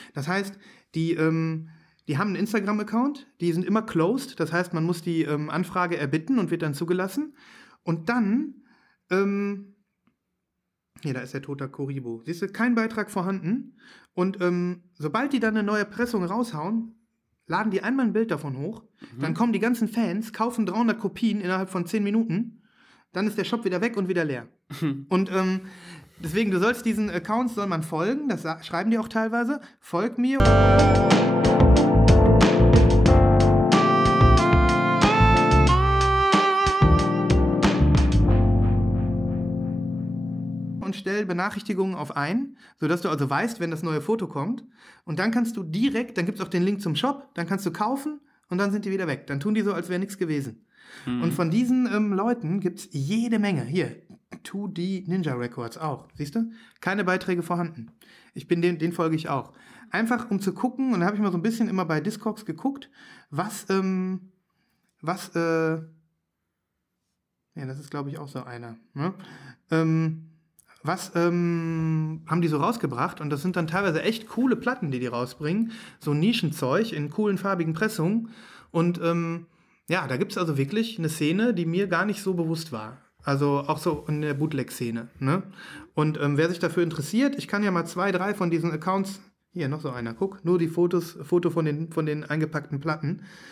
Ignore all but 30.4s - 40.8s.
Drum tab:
HH |x-xxx-x-x-x-x-xx|x-x-x-x-x-x-x-xx|x-x-x-x-x-x-x-xx|----------------|
CP |----x-------x---|----x-------x---|----x-------x---|----------------|
SD |----o-------o---|----o-------o---|----o-------o---|----------------|
BD |-------o--o---o-|o------o-o------|-------o--o---o-|----------------|